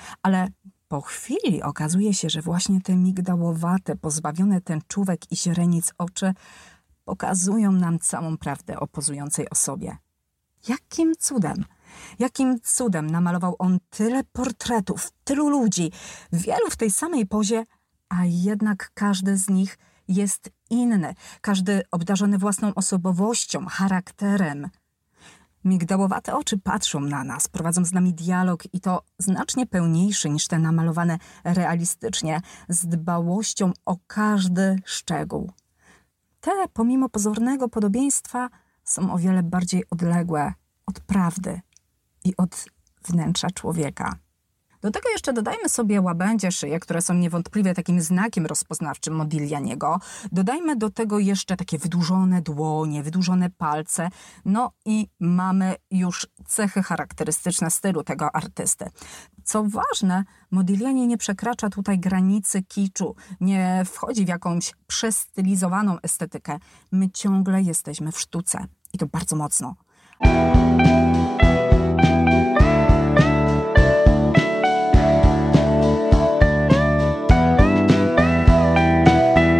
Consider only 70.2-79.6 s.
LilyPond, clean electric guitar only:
\new Staff \with { instrumentName = "Clean electric guitar" } { \clef bass \time 4/4 \key e \minor \tempo 4 = 102 <e, b, g b e' fis'>1 | <d fis a d' e'>1 | <d fis a d' e'>1 | e,4 e8 g8 e'8 g8 e8 g8 | }